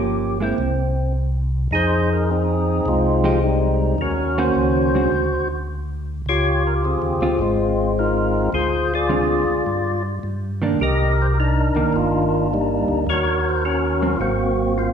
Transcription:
Already playing: G1 F3 A#3 C#4 G4
0.40 G#3 A#3 C4 E4
0.58 C2
1.71 F2 D#4 G#4 C5
2.13 A#4
2.31 C4 D#4 G#4
2.86 C2 G#3 C4 F4
3.24 F3 G#3 D#4 G4
3.43 G3 G#3 D#4
3.98 D#2 C#4 F#4 A#4
4.38 D#3 A#3 C#4 F#4 C5
4.55 C#2
4.95 D3 G#3 C4 F#4
5.12 D2
6.26 C#2 F4 G4 C#5
6.67 A#4
6.84 C4 F4 G#4
7.02 D#2
7.21 D2 C4 F4
7.39 G#1 G#3 C4 F4
7.99 D#4 F4 A#4
8.53 D2 F4 G#4 C5
8.94 F4 G#4 D5
9.09 D3 G#3 C4 F4
9.48 D2
9.66 G2
10.23 G2
10.62 D#3 A#3 D4
10.80 C2 G4 A#4 D#5
11.22 C5
11.34 G4
11.40 D4 D#4 A#4
11.75 C2 D#3 A#3
11.92 G1 A#3 D4 F4
12.53 G3 A#3 D#4
12.88 D2
13.07 D#2 F#4 A#4 C#5
13.49 C5
13.65 C#4 F#4 A#4
14.02 F#3 C4
14.16 G#1 F4
14.21 A#3 C4 F#4
14.78 A#3 C4 F4

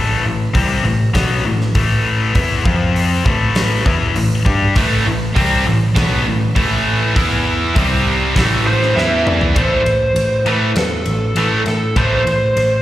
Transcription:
Already playing: A1 A2 E3 A3
0.24 A1 A2 E3
0.54 C2 C3 G3 C4, kick, open hi-hat
0.84 A1 A2 E3
1.14 B1 B2 F#3 B3, kick, snare, open hi-hat
1.44 A1 A2 E3
1.61 snare
1.75 A1 A2 E3 A3, kick, open hi-hat
2.35 E2 E3 B3 E4, kick, open hi-hat
2.64 F2 F3 C4 F4, kick
2.96 open hi-hat
3.25 A1 A2 E3 A3, kick
3.55 snare, open hi-hat
3.85 E2 E3 B3 E4, kick
4.16 A1 A2 E3, open hi-hat
4.45 G2 G3 D4 G4, kick
4.76 A1 A2 E3 A3, kick, open hi-hat
5.06 A1 A2 E3
5.36 C2 C3 G3 C4, kick, open hi-hat
5.66 A1 A2 E3
5.96 B1 B2 F#3 B3, kick, snare, open hi-hat
6.26 A1 A2 E3
6.56 A1 A2 E3 A3, kick, open hi-hat
7.16 E2 E3 B3 E4, kick, open hi-hat
7.75 C2 C3 G3 C4, kick, open hi-hat
8.36 A1 A2 E3 A3, kick, snare, open hi-hat
8.67 C5
8.82 snare
8.96 E2 E3 B3 E4 E5, snare
9.27 D5, mid tom
9.41 floor tom
9.55 A1 A2 E3 A3 C5, kick, ride
9.85 A1, ride
10.15 A1, ride
10.45 A2 E3 A3 B4, ride
10.75 E2 A4, snare, ride
11.06 A1, ride
11.35 A1 A2 E3 A3, ride
11.66 A2 A4, snare, ride
11.96 A1 A2 E3 A3 C5, kick, ride
12.26 A1 C5, ride
12.57 A1, ride

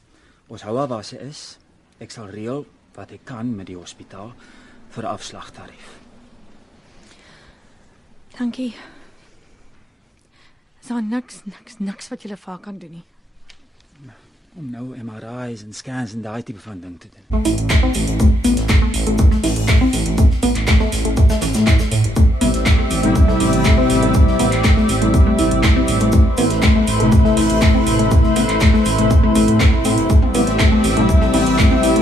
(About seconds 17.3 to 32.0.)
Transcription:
17.33 A3
17.45 A1 E4, open hi-hat, shaker
17.58 A1, closed hi-hat
17.70 A1 A3, kick, snare, clap, closed hi-hat, shaker
17.83 C4
17.94 A1, open hi-hat, shaker
18.07 A1, closed hi-hat
18.20 A1 A3, kick, closed hi-hat, shaker
18.44 A1 B3, open hi-hat, shaker
18.57 A1, snare, closed hi-hat
18.69 A1 A3, kick, snare, clap, closed hi-hat, shaker
18.82 A3
18.94 A1, open hi-hat, shaker
19.07 A1 A3, closed hi-hat
19.18 A1 A3, kick, closed hi-hat, shaker
19.31 A3, snare
19.43 A1 E4, open hi-hat
19.56 A1, closed hi-hat
19.68 A1 A3, kick, snare, clap, closed hi-hat, shaker
19.81 C4
19.93 A1, open hi-hat, shaker
20.06 A1, closed hi-hat
20.18 A1 A3, kick, closed hi-hat, shaker
20.31 snare
20.42 A1 B3, open hi-hat, shaker
20.55 A1, clap, closed hi-hat
20.67 A1 A3, kick, snare, clap, closed hi-hat, shaker
20.80 A3, snare
20.92 A1, snare, open hi-hat, shaker
21.05 A1 A3, closed hi-hat
21.17 A1 A3, kick, closed hi-hat, shaker
21.29 A3, snare, shaker
21.41 A1 E3, snare, open hi-hat, shaker
21.54 A2, snare, closed hi-hat, shaker
21.67 A2 E4, kick, snare, clap, closed hi-hat, shaker
21.79 A3, snare, shaker
21.91 A2, open hi-hat
22.04 G1, closed hi-hat
22.16 A1 A3 C4 G4 D5 E5, kick, closed hi-hat, shaker
22.41 A1 C3 G3 B3 E4, open hi-hat, shaker
22.54 A1, snare, closed hi-hat
22.66 A1 A3, kick, snare, clap, closed hi-hat, shaker
22.78 A3
22.91 A1, open hi-hat, shaker
23.03 A1 C3 G3 A3 E4, closed hi-hat
23.15 A1, kick, closed hi-hat, shaker
23.28 A3, snare
23.40 A1 E4, open hi-hat
23.53 A1, closed hi-hat
23.65 A1 A3, kick, snare, clap, closed hi-hat, shaker
23.78 C4
23.90 A1, open hi-hat, shaker
24.03 A1 A3, closed hi-hat
24.14 A1 A3, kick, closed hi-hat, shaker
24.28 snare
24.39 A1 C3 G3 B3 E4, open hi-hat, shaker
24.52 A1, clap, closed hi-hat
24.64 A1 A3, kick, snare, clap, closed hi-hat, shaker
24.77 A3, snare
24.89 A1, open hi-hat, shaker
25.02 A1 C3 G3 A3 E4, closed hi-hat
25.14 A1, kick, closed hi-hat, shaker
25.27 A3
25.39 A1 E4, open hi-hat, shaker
25.51 A1, closed hi-hat
25.63 A1 A3, kick, snare, clap, closed hi-hat, shaker
25.76 C4
25.88 A1, open hi-hat, shaker
26.00 A1 A3, closed hi-hat
26.12 A1 A3 E4 B4 C5, kick, closed hi-hat, shaker
26.37 A1 C3 A3 B3 E4, open hi-hat, shaker
26.50 A1, snare, closed hi-hat
26.62 A1 A3, kick, snare, clap, closed hi-hat, shaker
26.75 A3
26.87 A1, open hi-hat, shaker
27.00 A1 C3 A3 E4, closed hi-hat
27.12 A1, kick, closed hi-hat, shaker
27.25 A3, snare
27.37 A1 E4, open hi-hat
27.50 A1, closed hi-hat
27.62 A1 A3, kick, snare, clap, closed hi-hat, shaker
27.74 C4
27.87 A1, open hi-hat, shaker
27.99 A1 A3, closed hi-hat
28.11 A1 A3, kick, closed hi-hat, shaker
28.23 snare
28.36 A1 C3 A3 B3 E4, open hi-hat, shaker
28.49 A1, clap, closed hi-hat
28.61 A1 A3, kick, snare, clap, closed hi-hat, shaker
28.74 A3, snare
28.85 A1, open hi-hat, shaker
28.98 A1 C3 A3 E4, closed hi-hat
29.11 A1, kick, closed hi-hat, shaker
29.23 A3
29.35 A1 A3, open hi-hat, shaker
29.48 A2, closed hi-hat
29.60 A2 C4, kick, snare, clap, closed hi-hat, shaker
29.73 A3
29.85 A2 C4, open hi-hat, shaker
29.98 G1, closed hi-hat
30.10 A1 A3 C4 G4 D5 E5, kick, closed hi-hat, shaker
30.22 mid tom
30.34 A1 C3 G3 B3 E4, open hi-hat, shaker
30.47 A1, snare, closed hi-hat
30.59 A1 A3, kick, snare, clap, closed hi-hat, mid tom, shaker
30.72 A3
30.84 A1, open hi-hat, shaker
30.97 A1 C3 G3 A3 E4, closed hi-hat, mid tom
31.09 A1, kick, closed hi-hat, shaker
31.21 A3, snare
31.34 A1 E4, mid tom, open hi-hat
31.46 A1, closed hi-hat
31.58 A1 A3, kick, snare, clap, closed hi-hat, shaker
31.71 C4, mid tom
31.83 A1, open hi-hat, shaker
31.96 A1 A3, closed hi-hat

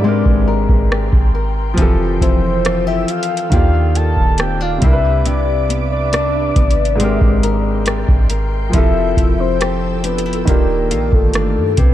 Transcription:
Already playing: G#2 C3 B3 D4 D5
0.00 G#2 G#3 C4
0.04 G#3 G4 A#4 G5 C6
0.26 G#1, kick
0.48 A#4
0.69 G#1, kick
0.91 G4, cross-stick
1.13 G#1, kick
1.35 A#4
1.74 F3 C4 A4, closed hi-hat
1.78 F1 E3 F3 G4 E6, kick
1.82 A4
2.21 F1 E4 C5, kick, closed hi-hat
2.65 F4, cross-stick, closed hi-hat
2.87 G4 E5
3.08 F5, closed hi-hat
3.23 closed hi-hat
3.37 closed hi-hat
3.50 D#2 D#3 A#3 D4 F4 G4 F5 D6, kick, closed hi-hat
3.54 G4
3.95 F4 A5, closed hi-hat
4.17 D#1, kick
4.38 C4 G5, cross-stick, closed hi-hat
4.61 D4 F5
4.78 C3 G3, closed hi-hat
4.82 C2 C3 D4 E4 B4 E5, kick
4.86 A#4
4.93 B4
5.26 C3 D5, closed hi-hat
5.69 B3, closed hi-hat
5.92 D5
6.13 D4, cross-stick, closed hi-hat
6.56 G#1 B3, kick, closed hi-hat
6.71 closed hi-hat
6.85 closed hi-hat
6.96 G#2 G#3
7.00 G#3 C4 G4 A#4 G5 C6, closed hi-hat
7.04 A#4
7.21 G#1, kick
7.43 A#4, closed hi-hat
7.86 G4, cross-stick, closed hi-hat
8.08 G#1, kick
8.30 A#4, closed hi-hat
8.69 F3 C4 A4 E6, closed hi-hat
8.74 F1 F3 E4 G4 E5, kick
8.78 A4
9.17 F1 E4, kick, closed hi-hat
9.40 C5
9.60 G4, cross-stick, closed hi-hat
10.04 D4 B4, closed hi-hat
10.18 closed hi-hat
10.26 E4
10.33 closed hi-hat
10.45 D#1 D#3 A#3 D4 F4 G4 A#4 F5 D6, kick, closed hi-hat
10.49 G4
10.91 A#1 F4, closed hi-hat
11.12 G1 A4, kick
11.34 D4, cross-stick, closed hi-hat
11.57 G2
11.77 C2 C3 B4, kick, closed hi-hat

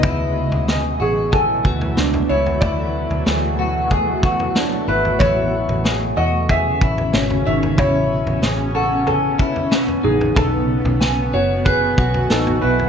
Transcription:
Already playing: B2 B4 D#5 F#5
0.03 D2 E3 F#3 A3 E4, kick, floor tom
0.52 D2, floor tom
0.68 G#4, snare
1.00 A1 F#4 G#4
1.32 A4 G#5, kick, floor tom
1.64 D2 F#4, kick
1.81 floor tom
1.97 C#2 D4, snare
2.14 floor tom
2.29 C#2 E4 C#5
2.46 floor tom
2.61 D2 E4 F#4 D5, kick, floor tom
3.11 D2, floor tom
3.26 D2 G#4, snare
3.59 F#4
3.91 G#4, kick, floor tom
4.23 F#4, kick
4.40 floor tom
4.55 D4, snare
4.88 G#1 E4 B4
5.05 floor tom
5.19 A1 C#3 C#4 E4 C#5, kick, floor tom
5.69 A1, floor tom
5.84 G#4, snare
6.17 E2 F#4 D#5
6.49 G#4 E5, kick, floor tom
6.81 A1 E4, kick
6.98 floor tom
7.13 G#1 C#4 F#4, snare
7.30 floor tom
7.46 G#1 D#3 E5
7.63 floor tom
7.78 A1 B3 E4 C#5, kick, floor tom
8.27 A1, floor tom
8.42 A1 G#4, snare
8.75 F#4 A4
9.07 A4 G#5, floor tom
9.39 E4, kick
9.56 floor tom
9.71 C#4, snare
9.88 floor tom
10.03 A1 D#4 G#4
10.21 floor tom
10.36 B1 B2 F#3 A3 D#4 F#4 A4, kick, floor tom
10.85 B1, floor tom
11.01 G#5, snare
11.33 F#1 F#4 C#5
11.65 G#4 B4 G#5, kick, floor tom
11.89 B4
11.98 B1 F#4, kick
12.14 floor tom
12.30 A1 D#4 A4, snare
12.47 floor tom
12.62 B1 E4 B4
12.79 floor tom

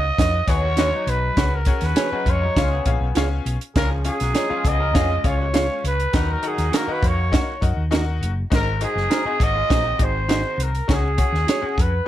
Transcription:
Already playing: D#5
0.18 F2 D#4 F#4 B4 C#5 D#5, kick, snare, closed hi-hat
0.45 D#2 B3 D#4 F#4 G#4 B4 C#5, kick, closed hi-hat
0.49 D#5
0.63 A#3 F#4
0.77 G#3 D#4 F4 F#4 B4 C#5 D#5, snare, closed hi-hat
0.92 F#3 D#4
1.07 B1 B4, closed hi-hat
1.37 C#2 C#3 C#4 F#4 G#4 C#5 F#5, kick, snare, closed hi-hat
1.53 A#4
1.65 C#4 F#4 G#4 C#5 F#5, kick, closed hi-hat
1.81 D#2 B4, snare, closed hi-hat
1.85 B4
1.95 F3 C#4 F#4 G#4 C#5, snare, closed hi-hat
2.12 F#3 C#4 D#4 F#4 G#4 C#5 F#5, muted fingered electric bass stroke
2.26 F2 G#3 F4 C#5, kick, closed hi-hat
2.30 C#5
2.42 F#3 D#4
2.56 C#2 C#3 G#3 C#4 F4 G#4 C#5 F5, kick, snare, closed hi-hat
2.71 B3 G#4
2.86 A#1 C#4 F4 G#4 C#5 F5, kick, closed hi-hat
3.00 B1
3.15 C#2 C#4 F4 G#4 C#5 F5, snare, closed hi-hat
3.46 B1, closed hi-hat
3.61 closed hi-hat
3.75 C#2 F3 C#4 F4 G#4 A#4 C#5 F5, kick, snare, closed hi-hat
4.05 C#4 F4 G#4 C#5 F5, closed hi-hat
4.20 B1 A#3 F#4 A#4, snare, closed hi-hat
4.34 F3 C#4 D#4 F4 G#4 C#5, snare, closed hi-hat
4.49 G#3 C#4 F4 G#4 C#5 F5, muted fingered electric bass stroke
4.64 C#2 B3 G#4 D#5, kick, closed hi-hat
4.80 C#4 A#4
4.94 F2 C#3 F3 B3 C#4 F4 G#4 C#5 F5, kick, snare, closed hi-hat
5.09 G#3 F4
5.23 C#2 G#3 C#4 F4 G#4 C#5 F5, kick, closed hi-hat
5.27 C#5
5.53 C#4 F4 G#4 C#5 F5, snare, closed hi-hat
5.83 C#2 B4, closed hi-hat
6.00 closed hi-hat
6.13 D#2 D#3 F#3 D#4 F#4 A#4 D#5 F#5, kick, snare, closed hi-hat
6.28 A#4
6.43 D#4 F#4 G#4 A#4 D#5 F#5, closed hi-hat
6.47 G#4
6.58 D#2, snare, closed hi-hat
6.72 D#3 A#3 D#4 F#4 A#4, snare, closed hi-hat
6.76 A#4
6.87 D#4 F#4 A#4 B4 D#5 F#5, muted fingered electric bass stroke
6.92 B4
7.02 F2 C#5, kick, closed hi-hat
7.07 C#5
7.31 D#4 F#4 A#4 D#5 F#5, kick, snare, closed hi-hat
7.61 F#2 D#4 F#4 A#4 D#5 F#5, kick, closed hi-hat
7.77 D#2
7.91 D#4 F#4 A#4 D#5 F#5, snare, closed hi-hat
8.21 F#1, closed hi-hat
8.50 G#1 G#2 D#4 F#4 G#4 A#4 C5 D#5, kick, snare, closed hi-hat
8.55 A#4
8.80 D#4 F#4 G#4 C5 D#5, closed hi-hat
8.95 F#1, snare
9.10 D#4 F#4 A#4 C5, snare, closed hi-hat
9.25 C4 D#4 F#4 G#4 C5 D#5, muted fingered electric bass stroke
9.40 G#1 A#3 F#4 D#5, kick, closed hi-hat
9.55 G#3 F4
9.70 A#1 F#3 D#4 F#4 G#4 C5 D#5, kick, snare, closed hi-hat
9.85 D#3 C4
9.99 G#1 D#4 F#4 G#4 C5 D#5, kick, closed hi-hat
10.03 C5
10.28 D#4 F#4 G#4 C5 D#5, snare, closed hi-hat
10.58 C2 A#4, closed hi-hat
10.63 A#4
10.75 closed hi-hat
10.88 C#2 C#3 C#4 F#4 G#4 C#5 F#5, kick, snare, closed hi-hat
10.93 G#4
11.17 C#4 F#4 G#4 C#5 F#5, kick, closed hi-hat
11.32 D#2, snare
11.47 F#4 G#4 C#5, snare, closed hi-hat
11.62 C#4 F#4 G#4 C#5 F#5, muted fingered electric bass stroke
11.77 F2 B4, kick, closed hi-hat

